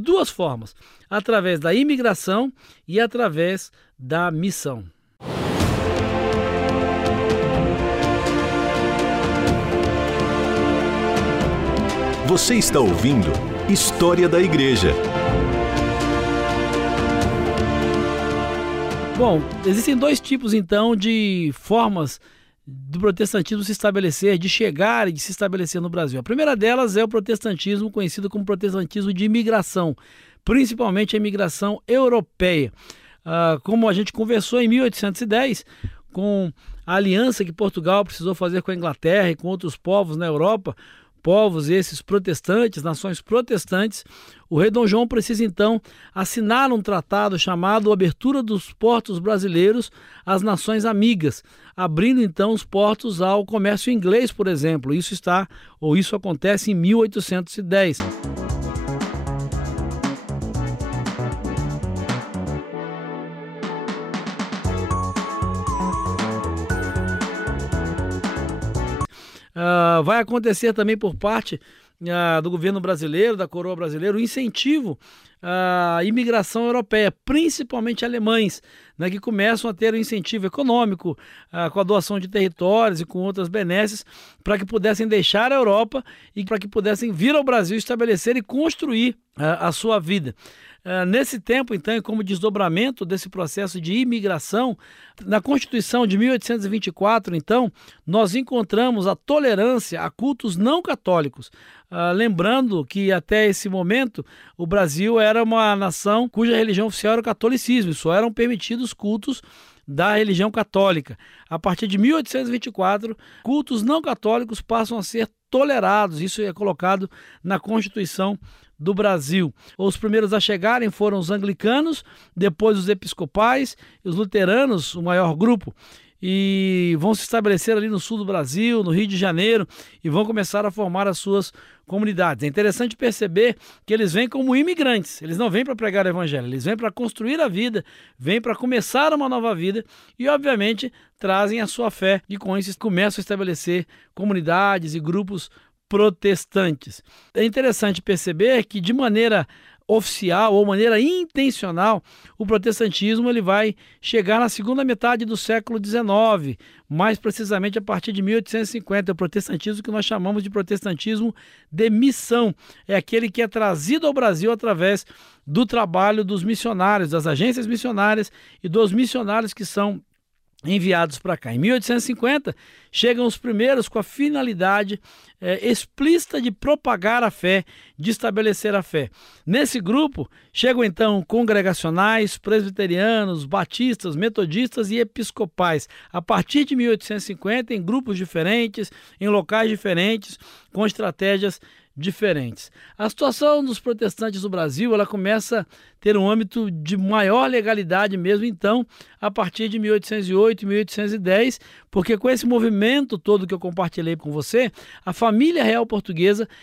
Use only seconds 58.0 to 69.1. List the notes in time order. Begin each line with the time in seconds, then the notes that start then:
Already playing: F#3 A3 C#4 E4 G#4 A4
58.11 closed hi-hat, shaker
58.23 C#2, closed hi-hat
58.36 B1 A3 C#4 E4 G#4, closed hi-hat, shaker
58.49 C#2 C#3 G#3 B3, kick, closed hi-hat, shaker
58.62 B3 C#4 E4 G#4, closed hi-hat, shaker
58.75 kick, closed hi-hat, shaker
58.87 C#3, closed hi-hat, shaker
59.00 snare, closed hi-hat, shaker
59.13 C#2, shaker
59.27 C#3, kick, closed hi-hat
59.39 closed hi-hat, shaker
59.52 C#2 B3 C#4 E4 G#4, kick, closed hi-hat, shaker
59.65 shaker
59.78 C#2, kick, closed hi-hat
59.91 closed hi-hat, shaker
60.03 C#3, snare, closed hi-hat, shaker
60.15 closed hi-hat, shaker
60.29 C#2, closed hi-hat
60.41 A1, kick, closed hi-hat, shaker
60.54 B1 A3 C#4 D4 F#4 A4, kick, closed hi-hat, shaker
60.67 closed hi-hat, shaker
60.80 C#4 D4 F#4 A4, kick, closed hi-hat, shaker
60.93 B1, closed hi-hat, shaker
61.06 B2, snare, closed hi-hat, shaker
61.18 B2 C#4 D4 F#4 A4, shaker
61.32 kick, closed hi-hat
61.44 B1 C#4 D4 F#4 A4, closed hi-hat, shaker
61.57 D2, kick, closed hi-hat, shaker
61.70 shaker
61.83 F#2, kick, closed hi-hat
61.95 C#4 D4 F#4 A4, closed hi-hat, shaker
62.08 B2, snare, closed hi-hat, shaker
62.21 closed hi-hat, shaker
62.34 F#2, closed hi-hat
62.47 D2 C#4 D4 F#4 A4, closed hi-hat, shaker
62.60 E3 A4
62.72 E3 B3 D4 F#4 A4
63.62 E3 B3 D4 F#4 G#4, snare
63.69 A4
63.88 snare
64.14 snare
64.26 snare
64.39 snare
64.52 snare
64.64 F#2 F#3 C#4 E4 G#4 A4, kick, closed hi-hat, shaker
64.77 closed hi-hat, shaker
64.90 F#2 C#6, kick, closed hi-hat
65.03 closed hi-hat, shaker
65.16 C#4 E4 G#4 A4, snare, closed hi-hat, shaker
65.29 shaker
65.42 F#2, kick, closed hi-hat
65.55 closed hi-hat, shaker
65.67 F#3 C#4 E4 G#4 A4 B5, kick, closed hi-hat, shaker
65.80 F#3, shaker
65.86 C6
65.92 C#6, kick, closed hi-hat
66.05 F#2, closed hi-hat, shaker
66.18 A2 C#4 E4 G#4 A4, snare, closed hi-hat, shaker
66.31 closed hi-hat, shaker
66.44 E2, closed hi-hat
66.57 closed hi-hat, shaker
66.70 F#2 C#4 E4 F#4 G#4 A4 F#6, kick, closed hi-hat, shaker
66.82 closed hi-hat, shaker
66.95 F#2, kick, closed hi-hat
67.08 closed hi-hat, shaker
67.21 C#4 E4 G#4 A4, snare, closed hi-hat, shaker
67.35 shaker
67.47 C#2, kick, closed hi-hat
67.59 closed hi-hat, shaker
67.72 E2 C#4 E4 G#4 A4, kick, closed hi-hat, shaker
67.85 shaker
67.98 F#2, kick, closed hi-hat
68.11 closed hi-hat, shaker
68.23 C#4 E4 G#4 A4, snare, closed hi-hat, shaker
68.36 C#2, closed hi-hat, shaker
68.49 G#1, closed hi-hat
68.62 A1, kick, closed hi-hat, shaker
68.75 B1 A3 B3 C#4 D4 F#4 A4, kick, closed hi-hat, shaker
68.87 closed hi-hat, shaker
69.00 B1 C#6, kick, closed hi-hat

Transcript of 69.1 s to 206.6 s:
Uh, ah, vai acontecer também por parte ah, do governo brasileiro, da coroa brasileira, o incentivo à imigração europeia, principalmente alemães, né, que começam a ter um incentivo econômico ah, com a doação de territórios e com outras benesses para que pudessem deixar a Europa e para que pudessem vir ao Brasil estabelecer e construir ah, a sua vida. Ah, nesse tempo, então, como desdobramento desse processo de imigração, na Constituição de 1824, então, nós encontramos a tolerância a cultos não católicos. Lembrando que até esse momento o Brasil era uma nação cuja religião oficial era o catolicismo, só eram permitidos cultos da religião católica. A partir de 1824, cultos não católicos passam a ser tolerados. Isso é colocado na Constituição do Brasil. Os primeiros a chegarem foram os anglicanos, depois os episcopais, os luteranos, o maior grupo e vão se estabelecer ali no sul do Brasil, no Rio de Janeiro, e vão começar a formar as suas comunidades. É interessante perceber que eles vêm como imigrantes, eles não vêm para pregar o evangelho, eles vêm para construir a vida, vêm para começar uma nova vida e, obviamente, trazem a sua fé e com isso começam a estabelecer comunidades e grupos protestantes. É interessante perceber que, de maneira oficial ou maneira intencional, o protestantismo ele vai chegar na segunda metade do século XIX, mais precisamente a partir de 1850. É o protestantismo que nós chamamos de protestantismo de missão. É aquele que é trazido ao Brasil através do trabalho dos missionários, das agências missionárias e dos missionários que são enviados para cá. Em 1850, chegam os primeiros com a finalidade é, explícita de propagar a fé, de estabelecer a fé. Nesse grupo, chegam então congregacionais, presbiterianos, batistas, metodistas e episcopais, a partir de 1850, em grupos diferentes, em locais diferentes, com estratégias diferentes. A situação dos protestantes do Brasil ela começa a ter um âmbito de maior legalidade mesmo então, a partir de 1808 e 1810, porque com esse movimento todo que eu compartilhei com você, a família real portuguesa